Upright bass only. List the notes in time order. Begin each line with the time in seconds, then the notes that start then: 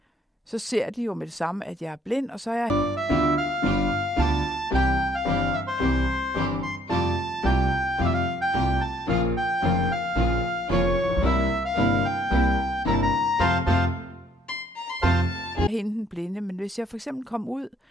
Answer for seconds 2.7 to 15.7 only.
3.10 D2
3.64 G1
4.18 D2
4.72 C2
5.27 G1
5.80 C2
6.36 G1
6.90 F2
7.44 C2
8.00 F2
8.54 C2
9.09 A#1
9.62 F1
10.15 A#1
10.69 F1
11.04 A1
11.10 A#1
11.17 B1
11.23 C2
11.77 G1
12.31 C2
12.85 G1
13.39 F2
13.67 F2
15.03 F2
15.58 F2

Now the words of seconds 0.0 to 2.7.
så ser de jo med det samme, at jeg er blind, og så er jeg